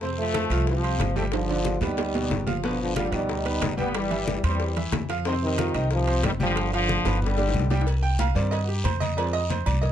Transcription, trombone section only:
0.19 F3 A3
0.69 C3 F3
1.18 F3 A3
1.35 D3 F3
1.84 G3 D#4
2.65 D3 F3
2.81 D3 F3
2.97 D3 G3
3.13 G3 D#4
3.78 G3 B3
3.95 E3 G3
4.45 E3 G3
5.27 C3 D#3
5.43 C3 D#3
5.92 C3 F3
6.25 D#3 G3
6.41 D3 F3
6.74 D3 F3
7.23 D3 G3

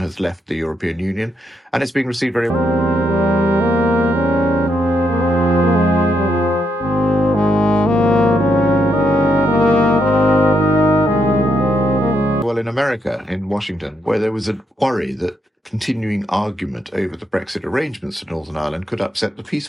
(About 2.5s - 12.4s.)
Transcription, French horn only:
2.54 C4
3.07 G3
3.61 A#3
4.15 C#4
4.68 C4
5.09 A#3
5.22 C4
5.63 A#3
5.76 G#3
6.16 G3
6.29 F3
6.81 C4
7.34 G#3
7.87 A#3
8.40 C#4
8.93 C#4
9.48 A#3
10.01 C4
10.55 D#4
11.07 G#3
11.48 A#3
11.60 C4
12.01 A#3
12.13 G#3

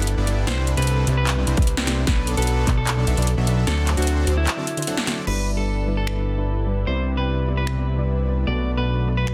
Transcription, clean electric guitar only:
Already playing: A4
0.47 C5
0.77 B4
1.17 B4
2.07 B4
2.37 A4
2.77 A4
3.67 A4
3.97 F#4
4.37 E4
5.27 B4
5.57 A4
5.97 A4
6.87 C5
7.17 B4
7.57 B4
8.47 D5
8.77 B4
9.17 B4

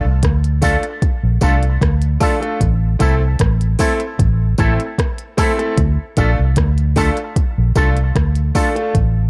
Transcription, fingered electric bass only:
0.05 C2
0.23 D2
1.23 A#1
1.42 C2
1.82 D2
2.61 A1
3.01 C2
3.40 A1
4.20 A1
4.59 A1
5.78 D2
6.18 A#1
6.39 C2
6.57 D2
7.58 A#1
7.76 C2
8.16 D2
8.95 A1

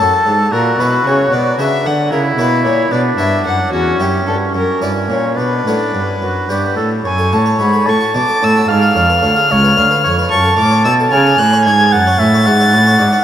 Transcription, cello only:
0.26 G#2
0.53 A#2
0.80 B2
1.05 C#3
1.32 B2
1.58 C#3
1.84 D3
2.11 C#3
2.38 B2
2.65 A#2
2.92 B2
3.18 G2
3.45 F#2
3.72 E2
3.98 F#2
4.26 G2
4.53 F#2
4.81 G2
5.09 A#2
5.36 B2
5.65 A2
5.92 G2
6.21 F#2
6.49 G2
6.79 A2
7.06 F#2
7.33 A2
7.60 G#2
7.88 A2
8.15 B2
8.43 A2
8.70 G#2
8.97 F2
9.24 D2
9.51 C#2
9.78 D2
10.05 F2
10.32 F#2
10.59 A2
10.86 B2
11.13 C#3
11.40 A2
11.66 G#2
11.93 F#2
12.20 A2
12.47 G#2
12.74 A2
13.00 G#2

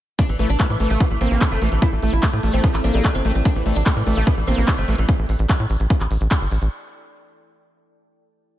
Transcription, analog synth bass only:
0.29 A1
0.39 A1
0.49 A1
0.70 A2
0.80 A1
0.90 A1
1.11 A1
1.21 A1
1.31 A1
1.51 G1
1.62 A1
1.72 A1
1.92 A1
2.02 A1
2.13 A1
2.33 A2
2.43 A1
2.54 A1
2.74 A1
2.84 A1
2.94 A1
3.15 G1
3.25 A1
3.35 A1
3.56 A1
3.66 A1
3.76 A1
3.96 A2
4.07 A1
4.17 A1
4.37 A1
4.47 A1
4.58 A1
4.78 G1
4.88 A1
4.98 A1
5.19 A1
5.29 A1
5.39 A1
5.60 A2
5.70 A1
5.80 A1
6.00 A1
6.11 A1
6.21 A1
6.41 G1
6.51 A1
6.62 A1

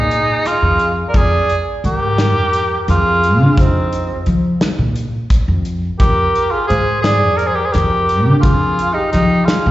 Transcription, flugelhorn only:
Already playing: G#4
0.46 G#4
1.09 D5
1.16 D5
1.86 A#4
2.90 G#4
3.59 D#4
6.00 A#4
6.53 G#4
6.69 C5
7.04 D5
7.39 D5
7.47 C5
7.55 A#4
7.65 C5
7.72 A#4
8.37 A#4
8.42 G#4
8.95 G4
9.12 G4
9.46 G#4

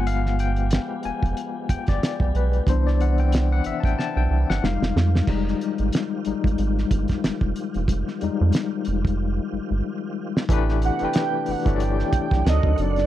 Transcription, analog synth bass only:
Already playing: G1
1.05 F1
1.23 F1
1.70 G1
1.89 G1
2.21 B1
2.35 B1
2.68 C2
3.66 A1
3.84 A1
4.17 B1
4.30 C2
4.50 G1
4.63 F1
4.82 F1
4.96 F2
5.28 F1
5.79 G#1
6.26 G#1
6.45 G#1
6.59 G#1
6.92 G1
7.25 F1
7.42 F1
7.76 E1
7.89 F1
8.22 F2
8.41 F2
8.88 F1
9.53 G1
9.71 G1
10.49 A1
11.02 G1
11.48 G1
11.67 G1
12.13 B1
12.32 B1
12.46 D2
12.64 D2
12.79 F#1

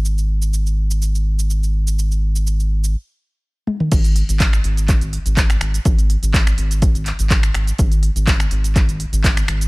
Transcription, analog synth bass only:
Already playing: G#1
3.92 G#1
4.29 G#1
4.64 G#1
5.02 G#1
5.26 G#1
5.61 G#1
5.86 G#1
6.22 G#1
6.58 G#1
6.95 G#1
7.19 G#1
7.55 G#1
7.79 G#1
8.16 G#1
8.51 G#1
8.89 G#1
9.12 G#1
9.49 G#1

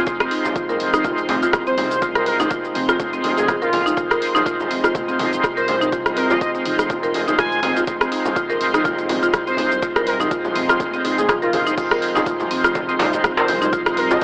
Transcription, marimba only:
0.20 C4
0.31 D#4
0.56 F4
0.69 A#4
0.94 D#4
1.05 F4
1.29 C4
1.43 F4
1.67 C4
1.78 D#4
2.02 F4
2.16 A#4
2.40 D#4
2.51 F4
2.75 C4
2.89 F4
3.13 C4
3.24 D#4
3.48 F4
3.62 A#4
3.86 D#4
3.97 F4
4.11 A#4
4.35 D#4
4.46 F4
4.70 C4
4.84 F4
5.08 C4
5.19 D#4
5.44 F4
5.57 A#4
5.81 D#4
5.92 F4
6.17 C4
6.30 F4
6.55 C4
6.66 D#4
6.90 F4
7.03 A#4
7.28 D#4
7.39 F4
7.63 C4
7.77 F4
8.01 C4
8.12 D#4
8.36 F4
8.50 A#4
8.74 D#4
8.85 F4
9.10 C4
9.23 F4
9.47 C4
9.58 D#4
9.83 F4
9.96 A#4
10.20 D#4
10.31 F4
10.56 C4
10.69 F4
10.94 C4
11.04 D#4
11.29 F4
11.42 A#4
11.67 D#4
11.78 F4
11.91 A#4
12.15 D#4
12.26 F4
12.51 C4
12.64 F4
12.89 C4
13.00 D#4
13.24 F4
13.37 A#4
13.62 D#4
13.73 F4
13.97 C4
14.11 F4

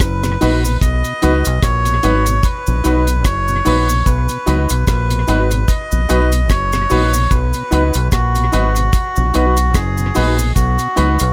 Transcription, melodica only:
0.00 B4
0.81 D#5
1.63 C#5
2.44 B4
3.25 C#5
4.06 B4
4.87 B4
5.68 D#5
6.49 C#5
7.30 B4
8.11 F#4
9.75 G#4
10.55 F#4

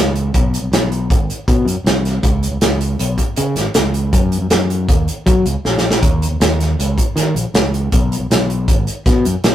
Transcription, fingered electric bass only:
Already playing: C#2
0.35 B1
0.62 B1
0.72 B1
1.10 G#1
1.48 B2
1.65 F#2
1.84 C2
2.23 C#2
2.51 C#2
2.62 C#2
3.00 B1
3.38 C#3
3.55 G#1
3.75 C#2
4.13 F#2
4.41 F#2
4.50 F#2
4.89 D#2
5.26 F#3
5.45 C#2
5.65 A#1
6.03 D#2
6.31 D#2
6.40 D#2
6.79 C#2
7.16 D#3
7.35 A#1
7.54 C#2
7.93 B1
8.20 B1
8.31 B1
8.68 G#1
9.06 B2
9.25 F#2
9.44 B1

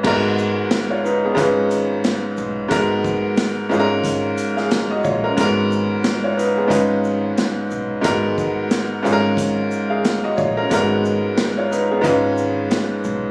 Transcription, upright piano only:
0.03 G#2 G#3 B3 F#4 A#4
0.90 F4 C#5
1.04 D#4 B4
1.25 B3 G#4
1.35 G#2 G#3 C#4 D#4 F4 B4
2.68 G#2 G#3 B3 F#4 A#4
3.69 G#2 G#3 C#4 F4 G#4
3.79 A#4
4.57 G#4 F5
4.91 F#4 D#5
5.04 F4 C#5
5.24 C#4 A#4
5.37 G#2 G#3 B3 F#4 A#4
6.24 F4 C#5
6.37 D#4 B4
6.58 B3 G#4
6.68 G#2 G#3 C#4 D#4 F4 B4
8.01 G#2 G#3 B3 F#4 A#4
9.03 G#2 G#3 C#4 F4 G#4
9.13 A#4
9.90 G#4 F5
10.24 F#4 D#5
10.37 F4 C#5
10.57 C#4 A#4
10.70 G#2 G#3 B3 F#4 A#4
11.57 F4 C#5
11.71 D#4 B4
11.91 B3 G#4
12.01 G#2 G#3 C#4 D#4 F4 B4

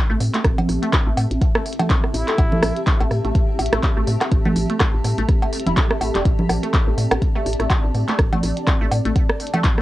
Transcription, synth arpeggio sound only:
0.10 A3
0.34 A3
0.83 A3
1.07 A3
1.55 A3
1.79 A3
2.28 A3
2.52 A3
3.00 A3
3.24 A3
3.73 A3
3.97 A3
4.45 A3
4.70 A3
5.18 A3
5.42 A3
5.67 E4
5.77 A3
5.91 A3
6.01 A3
6.15 G3
6.63 A3
6.88 A3
7.36 A3
7.60 A3
8.08 A3
8.33 A3
8.81 A3
9.05 A3
9.54 A3
9.78 A3

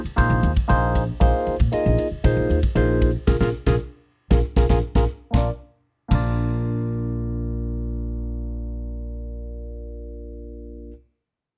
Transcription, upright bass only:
0.04 muted upright bass stroke
0.18 A#2
0.30 A#1
0.43 D#2
0.56 muted upright bass stroke
0.70 A#1
1.21 A#1
1.47 muted upright bass stroke
1.60 A#2
1.73 muted upright bass stroke
1.86 A#1
2.11 muted upright bass stroke
2.24 A#2
2.37 A#1
2.50 D#2
2.64 muted upright bass stroke
2.75 A#1
3.28 A#1
3.41 A#1
3.67 A#1
4.31 A#1
4.57 A#1
4.70 A#1
4.95 A#1
5.34 A#1
6.11 A#1

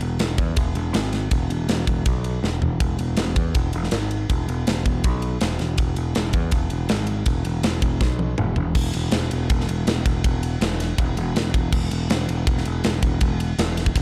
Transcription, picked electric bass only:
0.01 E1
0.20 E1
0.38 E2
0.57 E1
0.75 E1
0.95 G#1
1.31 E1
1.50 E1
1.68 E1
1.87 E1
2.06 B1
2.43 E1
2.61 E1
2.80 E1
2.99 E1
3.18 E1
3.36 E2
3.55 E1
3.74 E1
3.92 G#1
4.29 E1
4.48 E1
4.67 E1
4.86 E1
5.04 B1
5.42 E1
5.60 E1
5.78 E1
5.97 E1
6.16 E1
6.33 E2
6.52 E1
6.71 E1
6.90 G#1
7.26 E1
7.45 E1
7.63 E1
7.82 E1
8.01 B1
8.38 E1
8.57 E1
8.75 E1
8.95 E1
9.13 E1
9.31 E1
9.50 E1
9.69 E1
9.87 E1
10.05 E1
10.25 E1
10.61 E1
10.98 E1
11.17 E1
11.35 E1
11.54 E1
11.72 E1
11.91 E1
12.10 E1
12.29 E1
12.47 E1
12.66 E1
12.85 E1
13.03 E1
13.21 E1
13.58 E1
13.96 E1

